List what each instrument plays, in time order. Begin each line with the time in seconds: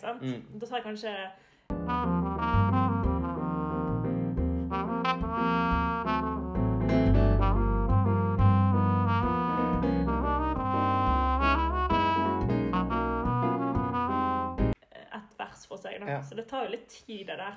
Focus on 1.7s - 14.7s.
1.70 upright bass D#2, grand piano F3 G#3 B3 D4
1.87 trombone B3
2.02 grand piano F3 G3 A#3 C4, trombone F3
2.22 trombone G3
2.35 grand piano F3 G3 A#3 D#4, trombone A#3
2.53 upright bass G2
2.68 grand piano F3 G3 A#3 C4
2.72 trombone C4
2.89 trombone A#3
3.02 upright bass D#2, grand piano F3 G3 A#3 C4, trombone G3
3.20 trombone F3
3.36 trombone D#3, grand piano F3 G3 A#3 C4
3.69 grand piano F3 G3 A#3 C4
3.87 upright bass A#1
4.04 grand piano F3 G3 A#3 C4
4.36 upright bass D#2, grand piano F3 G3 A#3 C4
4.71 grand piano F3 G3 A#3 C4, trombone G3
4.87 grand piano F3 G3 A#3 C4, trombone A#3
5.04 trombone C4
5.21 upright bass D#2, trombone A#3
5.37 grand piano F3 G3 A#3 C4
5.71 upright bass D2
6.03 grand piano E3 F#3 A3 C4, trombone A3
6.23 trombone A3
6.39 trombone F#3
6.54 upright bass A1, grand piano E3 F#3 A3 C4
6.80 grand piano E3 F#3 A3 C4
6.88 grand piano E3 F#3 A3 C4
7.06 upright bass G1
7.14 grand piano E3 F#3 A3 D4
7.38 grand piano F3 G3 A#3 D4, trombone G3
7.55 grand piano F3 G3 A#3 F4, trombone A#3
7.88 upright bass G2, trombone C4
8.05 grand piano F3 G3 A#3 F4, trombone A#3
8.38 upright bass G2, trombone C4
8.72 grand piano F3 B3 D#4 A#4, trombone B3
9.06 trombone A#3
9.22 upright bass D#2, grand piano F3 A#3 B3 F4, trombone B3
9.47 grand piano F3 A#3 B3 D#4
9.56 grand piano F3 A#3 B3 D#4
9.73 upright bass C2
9.82 grand piano F3 A#3 B3 C#4
10.06 grand piano G3 A#3 D4 D#4, trombone A#3
10.23 grand piano G3 A#3 D4 D#4, trombone D4
10.39 trombone D#4
10.56 upright bass G2, trombone C4
10.73 grand piano G3 A#3 D4 D#4
11.07 upright bass C#2
11.39 grand piano G#3 B3 D#4 E4, trombone C#4
11.55 trombone E4
11.72 trombone F#4
11.89 upright bass F#2, grand piano G#3 B3 D#4 E4, trombone E4
12.15 grand piano G#3 A#3 C#4 E4
12.24 grand piano G#3 A#3 C#4 F#4
12.41 upright bass B1
12.48 grand piano G#3 A#3 C#4 D#4
12.73 trombone F#3, grand piano F#3 A#3 C#4 D#4
12.90 grand piano F#3 A#3 C#4 D#4, trombone A#3
13.23 upright bass B2, trombone B3
13.42 grand piano F#3 A#3 C#4 F4
13.58 trombone C#4
13.71 upright bass F2, trombone A#3 B3
13.92 trombone B3
14.08 grand piano G3 G#3 C4 D#4, trombone C4
14.58 upright bass A#1, grand piano G3 G#3 C4 D#4